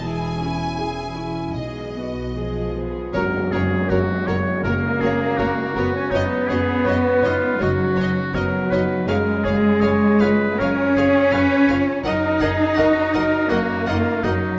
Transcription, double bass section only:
0.00 1.53 E1 soft
1.58 2.92 B1 soft
3.14 3.22 F#1 medium
3.52 3.60 F#1 medium
3.90 3.98 F#1 medium
4.28 4.36 F#1 medium
4.65 4.73 F#1 medium
5.01 5.09 F#1 medium
5.39 5.47 F#1 medium
5.76 5.84 F#1 medium
6.13 6.21 F#1 medium
6.50 6.58 F#1 medium
6.87 6.95 F#1 medium
7.24 7.32 F#1 medium
7.61 7.69 F#1 medium
7.98 8.06 F#1 medium
8.35 8.43 F#1 medium
8.72 8.80 F#1 medium
9.07 9.15 F#1 medium
9.45 9.53 F#1 medium
9.81 9.89 F#1 medium
10.20 10.28 F#1 medium
10.60 10.68 F#1 medium
10.97 11.05 F#1 medium
11.33 11.41 F#1 medium
11.69 11.77 F#1 medium
12.06 12.14 F#1 medium
12.41 12.49 F#1 medium
12.78 12.86 F#1 medium
13.15 13.23 F#1 medium
13.52 13.60 F#1 medium
13.89 13.97 F#1 medium
14.25 14.33 F#1 medium

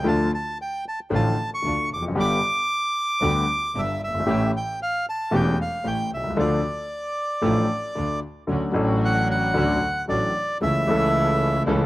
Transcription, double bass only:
0.06 0.28 D2 medium
1.11 1.33 A1 medium
1.65 1.86 D2 soft
1.90 2.16 F1 soft
2.16 2.39 G1 medium
3.21 3.44 D2 medium
3.75 3.97 G1 soft
4.01 4.27 G1 soft
4.28 4.50 A1 medium
5.33 5.55 E1 medium
5.85 6.07 A1 soft
6.12 6.37 C2 medium
6.37 6.60 D2 medium
7.44 7.66 A1 medium
7.97 8.19 D2 soft
8.49 8.72 D2 medium
8.76 9.51 A1 medium
9.56 9.78 D2 medium
10.09 10.31 A1 medium
10.61 10.83 C#2 medium
10.87 11.62 C#2 medium
11.66 11.86 C#2 medium

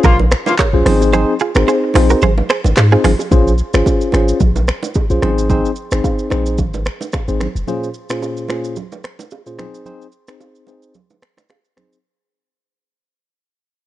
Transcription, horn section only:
0.04 0.16 C#3 medium
0.04 0.16 F3 medium
0.04 0.16 A#3 medium
0.04 0.16 F4 loud
0.47 0.54 C#3 medium
0.47 0.54 F3 medium
0.47 0.54 A#3 medium
0.47 0.54 F4 medium

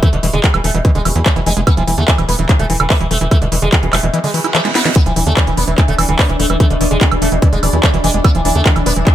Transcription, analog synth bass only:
0.13 0.20 E1 medium
0.23 0.30 E1 loud
0.33 0.40 E1 medium
0.54 0.61 E1 medium
0.64 0.71 E1 loud
0.75 0.82 E1 medium
0.95 1.02 E1 medium
1.05 1.12 E1 loud
1.16 1.23 E2 loud
1.36 1.43 F1 medium
1.46 1.53 F1 loud
1.57 1.64 F1 medium
1.77 1.84 E1 medium
1.88 1.95 E1 loud
1.98 2.05 E2 medium
2.18 2.25 E1 medium
2.29 2.36 E1 loud
2.39 2.46 E1 medium
2.59 2.66 E1 medium
2.70 2.77 E1 loud
2.80 2.87 E1 medium
3.01 3.08 E1 medium
3.11 3.18 E1 loud
3.21 3.28 E1 medium
3.42 3.49 E1 medium
3.52 3.59 E1 medium
3.62 3.69 E1 loud
3.83 3.90 E1 medium
3.93 4.00 E1 loud
4.03 4.10 E1 medium
5.06 5.13 E1 medium
5.16 5.23 E1 medium
5.27 5.34 E2 loud
5.47 5.54 E1 medium
5.57 5.64 E1 loud
5.68 5.75 E1 medium
5.88 5.95 E1 medium
5.98 6.06 E1 loud
6.09 6.16 E1 loud
6.29 6.36 E1 medium
6.40 6.47 E1 loud
6.50 6.57 E1 loud
6.70 6.77 E1 medium
6.81 6.88 E1 medium
6.91 6.98 E1 medium
7.11 7.19 E1 medium
7.22 7.29 E1 loud
7.32 7.39 E1 medium
7.53 7.60 E1 medium
7.63 7.70 E1 loud
7.73 7.80 E2 loud
7.94 8.01 F1 medium
8.04 8.11 F1 loud
8.14 8.21 F1 medium
8.35 8.42 E1 medium
8.45 8.52 E1 loud
8.55 8.62 E2 medium
8.76 8.83 E1 medium
8.86 8.93 E1 loud
8.96 9.03 E1 medium

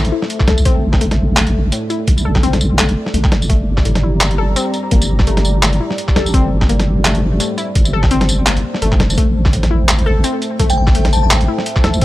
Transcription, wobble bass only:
0.00 0.11 A1 loud
0.48 0.64 C2 medium
0.66 1.71 A1 loud
2.08 2.95 A1 loud
3.14 3.33 A1 medium
3.32 3.48 G1 medium
3.50 4.55 G1 medium
4.92 5.80 G1 loud
6.16 6.32 A#1 medium
6.34 7.39 G1 loud
7.76 8.63 G1 loud
8.82 9.02 G1 medium
9.00 9.17 F1 medium
9.18 10.23 A1 loud
10.60 11.48 A1 loud
11.84 12.00 C2 medium
12.02 12.05 A1 loud

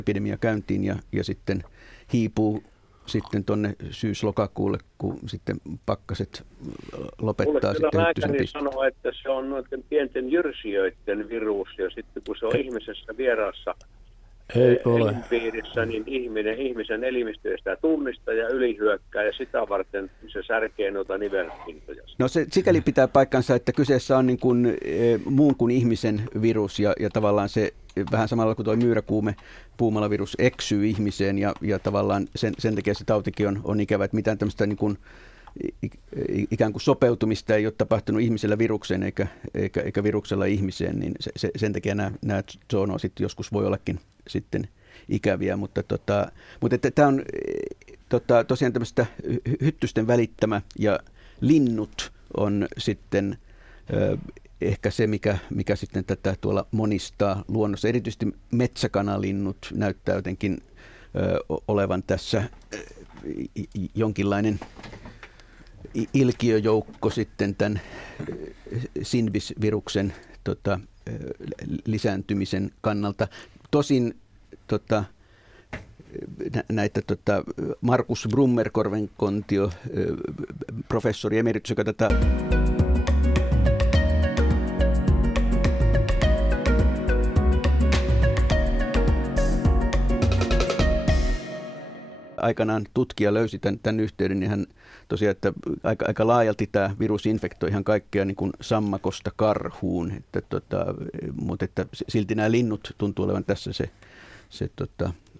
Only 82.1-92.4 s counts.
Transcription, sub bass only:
82.10 82.30 A#1 medium
82.51 82.72 G#1 loud
82.79 83.00 C#2 loud
83.08 83.40 C#2 medium
83.52 83.73 B1 medium
83.81 83.90 A#1 medium
83.94 84.26 D#2 loud
84.38 84.59 C#2 medium
84.79 85.00 A#1 medium
85.08 85.29 F#1 loud
85.36 85.69 F#1 medium
85.80 86.01 G#1 loud
86.09 86.19 D#1 loud
86.22 86.54 G#1 loud
86.66 86.87 A#1 medium
87.08 87.29 G#1 loud
87.36 87.57 C#2 loud
87.65 87.97 C#2 loud
88.09 88.30 B1 medium
88.38 88.47 A#1 medium
88.51 88.83 D#1 loud
88.95 89.16 F#1 medium
89.36 89.57 D#1 medium
89.65 89.86 F#1 loud
89.94 90.14 F#1 medium
90.22 90.43 F#2 loud
90.51 90.62 F#1 loud
90.79 90.96 D#1 loud
91.08 91.34 D#1 loud

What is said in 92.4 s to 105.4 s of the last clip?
aikanaan tutkija löysi tämän, tämän yhteyden, niin hän tosiaan, että aika, aika laajalti tämä virus infektoi ihan kaikkea niin kuin sammakosta karhuun, että, tota, mutta että silti nämä linnut tuntuu olevan tässä se, se tota,